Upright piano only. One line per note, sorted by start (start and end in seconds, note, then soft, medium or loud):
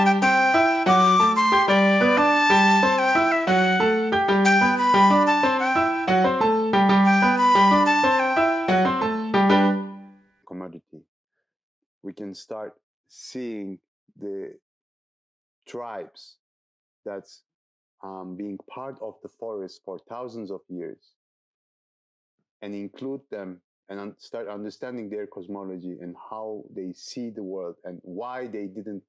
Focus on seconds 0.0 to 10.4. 0.00 0.16 G3 medium
0.00 0.16 G4 medium
0.00 0.16 G5 medium
0.22 0.48 C4 medium
0.22 0.48 C5 medium
0.22 0.49 C6 medium
0.54 0.81 E4 medium
0.54 0.81 E5 medium
0.54 0.81 E6 medium
0.86 1.13 F#3 loud
0.86 1.13 F#4 loud
0.86 1.13 F#5 loud
1.19 1.46 A3 medium
1.19 1.46 A4 medium
1.19 1.46 A5 medium
1.52 1.65 G4 medium
1.52 1.65 G5 medium
1.52 1.66 G6 medium
1.68 1.95 G3 medium
1.68 1.95 G4 medium
1.68 1.95 G5 medium
2.00 2.14 B3 medium
2.00 2.14 B4 medium
2.00 2.14 B5 medium
2.17 2.43 D4 medium
2.17 2.44 D5 medium
2.17 2.44 D6 medium
2.50 2.76 G3 medium
2.50 2.76 G4 medium
2.50 2.76 G5 loud
2.83 3.09 C4 medium
2.83 3.09 C5 medium
2.83 3.09 C6 medium
3.15 3.42 E4 medium
3.15 3.42 E5 medium
3.15 3.42 E6 medium
3.47 3.74 F#3 medium
3.47 3.74 F#4 loud
3.47 3.74 F#5 medium
3.80 4.06 A3 medium
3.80 4.06 A4 medium
3.80 4.07 A5 medium
4.12 4.25 G4 medium
4.12 4.26 G5 medium
4.12 4.26 G6 medium
4.28 4.55 G3 medium
4.28 4.55 G4 medium
4.28 4.55 G5 medium
4.61 4.88 B3 medium
4.61 4.88 B4 medium
4.61 4.88 B5 medium
4.94 5.07 G3 medium
4.94 5.07 G4 medium
4.94 5.07 G5 medium
5.10 5.37 D4 medium
5.10 5.37 D5 medium
5.10 5.37 D6 medium
5.43 5.70 C4 medium
5.43 5.70 C5 medium
5.43 5.70 C6 medium
5.75 6.02 E4 medium
5.75 6.02 E5 medium
5.75 6.02 E6 medium
6.07 6.21 F#3 medium
6.07 6.21 F#4 loud
6.07 6.21 F#5 medium
6.24 6.38 C4 medium
6.24 6.38 C5 medium
6.24 6.38 C6 medium
6.40 6.67 A3 medium
6.40 6.67 A4 medium
6.40 6.68 A5 medium
6.73 6.86 G3 medium
6.73 6.87 G4 medium
6.73 6.87 G5 medium
6.89 7.16 G3 medium
6.89 7.16 G4 medium
6.89 7.16 G5 medium
7.22 7.49 B3 medium
7.22 7.49 B4 medium
7.22 7.49 B5 medium
7.55 7.68 G3 medium
7.55 7.68 G4 medium
7.55 7.68 G5 medium
7.71 7.98 D4 medium
7.71 7.98 D5 medium
7.71 7.98 D6 medium
8.03 8.30 C4 medium
8.03 8.30 C5 medium
8.03 8.30 C6 medium
8.36 8.63 E4 medium
8.36 8.63 E5 medium
8.36 8.63 E6 medium
8.68 8.82 F#3 loud
8.68 8.82 F#4 medium
8.68 8.82 F#5 loud
8.85 8.98 C4 medium
8.85 8.98 C5 medium
8.85 8.99 C6 medium
9.01 9.28 A3 medium
9.01 9.28 A4 medium
9.01 9.28 A5 medium
9.34 9.47 G3 medium
9.34 9.47 G4 medium
9.34 9.48 G5 medium
9.49 9.65 G3 medium
9.49 9.65 D4 medium
9.49 9.65 G4 medium
9.49 9.65 B4 medium
9.49 9.65 D5 medium
9.49 9.65 G5 loud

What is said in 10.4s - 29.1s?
commodity. We can start seeing the tribes that's um, being part of the forest for thousands of years and include them and un- start understanding their cosmology and how they see the world and why they didn't